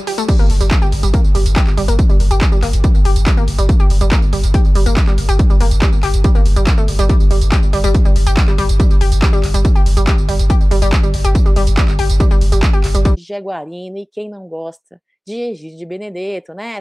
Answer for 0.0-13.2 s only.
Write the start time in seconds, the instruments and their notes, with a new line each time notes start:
0.07 synth arpeggio sound G4, open hi-hat
0.18 synth arpeggio sound A3, closed hi-hat, tambourine
0.28 synth arpeggio sound G3, kick, closed hi-hat, crash, tambourine
0.39 sub bass G1, synth arpeggio sound A#3, tambourine
0.50 sub bass G1, open hi-hat
0.61 sub bass G1, synth arpeggio sound G3, closed hi-hat, tambourine
0.71 kick, clap, closed hi-hat, tambourine
0.82 sub bass G1, synth arpeggio sound G4, tambourine
0.92 sub bass G1, open hi-hat
1.03 sub bass G1, synth arpeggio sound G3, closed hi-hat, tambourine
1.14 synth arpeggio sound A#3, kick, closed hi-hat, tambourine
1.24 sub bass G1, tambourine
1.35 sub bass G1, synth arpeggio sound G3, open hi-hat
1.46 sub bass G1, closed hi-hat, tambourine
1.56 synth arpeggio sound G4, kick, clap, closed hi-hat, tambourine
1.67 sub bass G1, clap, tambourine
1.77 sub bass G1, synth arpeggio sound G3, open hi-hat
1.88 sub bass G1, synth arpeggio sound A#3, closed hi-hat, tambourine
1.99 kick, closed hi-hat, tambourine
2.10 sub bass G1, synth arpeggio sound G3, tambourine
2.20 sub bass G1, open hi-hat
2.31 sub bass G1, synth arpeggio sound G4, closed hi-hat, tambourine
2.41 kick, clap, closed hi-hat, tambourine
2.52 sub bass G1, synth arpeggio sound G3, tambourine
2.63 sub bass G1, synth arpeggio sound A#3, clap, open hi-hat
2.73 sub bass G1, closed hi-hat, tambourine
2.84 synth arpeggio sound G3, kick, closed hi-hat, tambourine
2.95 sub bass G1, tambourine
3.05 sub bass G1, synth arpeggio sound G4, open hi-hat
3.16 sub bass G1, closed hi-hat, tambourine
3.26 synth arpeggio sound G3, kick, clap, closed hi-hat, tambourine
3.37 sub bass G1, synth arpeggio sound A#3, tambourine
3.48 sub bass G1, open hi-hat
3.59 sub bass G1, synth arpeggio sound G3, closed hi-hat, tambourine
3.69 kick, closed hi-hat, tambourine
3.80 sub bass G1, synth arpeggio sound G4, tambourine
3.90 sub bass G1, open hi-hat
4.01 sub bass G1, synth arpeggio sound G3, closed hi-hat, tambourine
4.12 synth arpeggio sound A#3, kick, clap, closed hi-hat, tambourine
4.22 sub bass G1, tambourine
4.33 sub bass G1, synth arpeggio sound G3, open hi-hat
4.44 sub bass G1, closed hi-hat, tambourine
4.54 synth arpeggio sound G4, kick, closed hi-hat, tambourine
4.65 sub bass G1, tambourine
4.75 sub bass G1, synth arpeggio sound G3, open hi-hat
4.86 sub bass G1, synth arpeggio sound A#3, closed hi-hat, tambourine
4.97 kick, clap, closed hi-hat, tambourine
5.07 sub bass G1, synth arpeggio sound G3, clap, tambourine
5.18 sub bass G1, open hi-hat
5.29 sub bass G1, synth arpeggio sound G4, closed hi-hat, tambourine
5.39 kick, closed hi-hat, tambourine
5.50 sub bass G1, synth arpeggio sound G3, tambourine
5.60 sub bass G1, synth arpeggio sound A#3, open hi-hat
5.71 sub bass G1, closed hi-hat, tambourine
5.82 synth arpeggio sound G3, kick, clap, closed hi-hat, tambourine
5.93 sub bass G1, tambourine
6.03 sub bass G1, synth arpeggio sound G4, clap, open hi-hat
6.14 sub bass G1, closed hi-hat, tambourine
6.24 synth arpeggio sound G3, kick, closed hi-hat, tambourine
6.35 sub bass G1, synth arpeggio sound A#3, tambourine
6.46 sub bass G1, open hi-hat
6.56 sub bass G1, synth arpeggio sound G3, closed hi-hat, tambourine
6.67 kick, clap, closed hi-hat, tambourine
6.78 sub bass G1, synth arpeggio sound A3, tambourine
6.88 sub bass G1, open hi-hat
6.99 sub bass G1, synth arpeggio sound G3, closed hi-hat, tambourine
7.09 synth arpeggio sound G3, kick, closed hi-hat, tambourine
7.20 sub bass G1, tambourine
7.31 sub bass G1, synth arpeggio sound G3, open hi-hat
7.41 sub bass G1, closed hi-hat, tambourine
7.52 synth arpeggio sound G4, kick, clap, closed hi-hat, tambourine
7.63 sub bass G1, tambourine
7.73 sub bass G1, synth arpeggio sound G3, open hi-hat
7.84 sub bass G1, synth arpeggio sound G3, closed hi-hat, tambourine
7.95 kick, closed hi-hat, tambourine
8.05 sub bass G1, synth arpeggio sound G3, tambourine
8.16 sub bass G1, open hi-hat
8.27 sub bass G1, synth arpeggio sound G4, closed hi-hat, tambourine
8.37 kick, clap, closed hi-hat, tambourine
8.48 sub bass G1, synth arpeggio sound G3, clap, tambourine
8.58 sub bass G1, synth arpeggio sound G3, open hi-hat
8.69 sub bass G1, closed hi-hat, tambourine
8.80 synth arpeggio sound G3, kick, closed hi-hat, tambourine
8.90 sub bass G1, tambourine
9.01 sub bass G1, synth arpeggio sound G4, open hi-hat
9.12 sub bass G1, closed hi-hat, tambourine
9.22 synth arpeggio sound G3, kick, clap, closed hi-hat, tambourine
9.33 sub bass G1, synth arpeggio sound G3, tambourine
9.44 sub bass G1, clap, open hi-hat
9.54 sub bass G1, synth arpeggio sound G3, closed hi-hat, tambourine
9.65 kick, closed hi-hat, tambourine
9.75 sub bass G1, synth arpeggio sound G4, tambourine
9.86 sub bass G1, open hi-hat
9.97 sub bass G1, synth arpeggio sound G3, closed hi-hat, tambourine
10.07 synth arpeggio sound G3, kick, clap, closed hi-hat, tambourine
10.18 sub bass G1, tambourine
10.29 sub bass G1, synth arpeggio sound G3, open hi-hat
10.39 sub bass G1, closed hi-hat, tambourine
10.50 synth arpeggio sound G4, kick, closed hi-hat, tambourine
10.61 sub bass G1, tambourine
10.71 sub bass G1, synth arpeggio sound G3, open hi-hat
10.82 sub bass G1, synth arpeggio sound G3, closed hi-hat, tambourine
10.92 kick, clap, closed hi-hat, tambourine
11.03 sub bass G1, synth arpeggio sound G3, tambourine
11.14 sub bass G1, open hi-hat
11.24 sub bass G1, synth arpeggio sound G4, closed hi-hat, tambourine
11.35 kick, closed hi-hat, tambourine
11.46 sub bass G1, synth arpeggio sound G3, tambourine
11.56 sub bass G1, synth arpeggio sound G3, open hi-hat
11.67 sub bass G1, closed hi-hat, tambourine
11.77 synth arpeggio sound G3, kick, clap, closed hi-hat, tambourine
11.88 sub bass G1, clap, tambourine
11.99 sub bass G1, synth arpeggio sound G4, open hi-hat
12.10 sub bass G1, closed hi-hat, tambourine
12.20 synth arpeggio sound G3, kick, closed hi-hat, tambourine
12.31 sub bass G1, synth arpeggio sound G3, tambourine
12.41 sub bass G1, open hi-hat
12.52 sub bass G1, synth arpeggio sound G3, closed hi-hat, tambourine
12.63 kick, clap, closed hi-hat, tambourine
12.73 sub bass G1, synth arpeggio sound G4, tambourine
12.84 sub bass G1, clap, open hi-hat
12.95 sub bass G1, synth arpeggio sound G3, closed hi-hat, tambourine
13.05 synth arpeggio sound G3, kick, closed hi-hat, tambourine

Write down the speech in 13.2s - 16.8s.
Jaguarino e quem não gosta de Egídio de Benedetto, né,